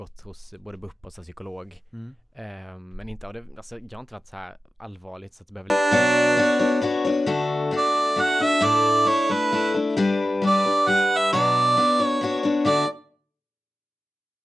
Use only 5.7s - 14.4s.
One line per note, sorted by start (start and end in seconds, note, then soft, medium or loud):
5.70 6.81 D4 loud
5.70 5.91 D4 soft
5.70 5.92 G4 soft
5.70 5.91 B4 medium
5.91 6.36 B2 medium
5.91 6.37 F#3 medium
5.91 6.36 B3 medium
5.91 6.36 D4 medium
5.91 6.37 F#4 loud
5.91 6.37 C#5 loud
6.37 6.59 B3 medium
6.37 6.59 D4 medium
6.37 6.59 F#4 medium
6.37 6.58 C#5 medium
6.59 6.80 B3 soft
6.59 6.81 D4 medium
6.59 6.82 F#4 medium
6.59 6.82 C#5 medium
6.82 7.04 B3 medium
6.82 7.04 D4 medium
6.82 7.05 F#4 medium
6.82 7.03 C#5 medium
7.05 7.26 B3 soft
7.05 7.26 D4 medium
7.05 7.26 F#4 medium
7.05 7.27 C#5 medium
7.26 7.71 D3 medium
7.26 7.71 A3 medium
7.26 7.72 D4 medium
7.26 7.72 F#4 medium
7.26 7.73 A4 loud
7.71 8.15 A3 medium
7.71 8.17 D4 medium
7.71 8.17 F#4 medium
7.71 8.18 A4 medium
7.78 8.23 D5 medium
8.16 8.39 A3 medium
8.16 8.39 D4 medium
8.16 8.39 F#4 medium
8.16 8.38 A4 medium
8.21 8.44 F#5 loud
8.40 8.60 D4 soft
8.40 8.61 F#4 soft
8.40 8.61 A4 soft
8.40 8.66 E5 loud
8.61 9.06 A2 medium
8.61 9.06 D3 medium
8.61 9.04 A3 medium
8.61 9.06 D4 medium
8.61 9.05 E4 medium
8.61 9.07 A4 medium
8.65 9.10 D5 loud
9.05 9.28 A3 medium
9.05 9.29 D4 medium
9.05 9.29 E4 medium
9.05 9.28 A4 medium
9.05 9.35 C#5 medium
9.29 9.51 A3 soft
9.29 9.52 D4 soft
9.29 9.52 E4 soft
9.29 9.52 A4 soft
9.29 9.76 B4 medium
9.52 9.75 A3 medium
9.52 9.75 D4 medium
9.52 9.73 E4 medium
9.52 9.73 A4 medium
9.74 9.96 A3 soft
9.74 9.96 D4 soft
9.74 9.97 E4 soft
9.74 9.97 A4 medium
9.96 10.40 G3 medium
9.96 10.43 D4 loud
9.96 10.43 G4 medium
9.96 10.44 B4 loud
10.42 10.64 G3 medium
10.42 10.65 D4 medium
10.42 10.65 G4 medium
10.42 10.63 B4 medium
10.47 10.90 D5 medium
10.64 10.87 D4 soft
10.64 10.87 G4 soft
10.64 10.87 B4 soft
10.87 11.32 G3 medium
10.87 11.33 D4 medium
10.87 11.33 G4 medium
10.87 11.33 B4 medium
10.87 11.19 F#5 loud
11.17 11.32 E5 loud
11.32 11.77 B2 medium
11.32 11.77 F#3 medium
11.32 11.76 B3 medium
11.32 11.76 D4 medium
11.32 11.78 F#4 medium
11.32 12.04 D5 medium
11.77 11.99 B3 medium
11.77 12.00 D4 medium
11.77 11.99 F#4 medium
11.77 11.98 C#5 medium
11.99 12.20 B3 soft
11.99 12.21 D4 soft
11.99 12.22 F#4 medium
11.99 12.22 C#5 medium
12.04 12.41 C#5 medium
12.21 12.44 B3 medium
12.21 12.44 D4 medium
12.21 12.42 F#4 medium
12.21 12.42 C#5 medium
12.43 12.65 B3 soft
12.43 12.65 D4 medium
12.43 12.65 F#4 medium
12.43 12.66 C#5 medium
12.65 12.83 D3 medium
12.65 12.84 A3 medium
12.65 12.84 D4 medium
12.65 12.84 F#4 medium
12.65 12.86 D5 medium
12.65 12.85 D5 medium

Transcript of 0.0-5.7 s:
gott hos både BUP och psykolog. mm. Ehm, men inte av det, alltså jag har inte varit så här allvarligt så att det behöver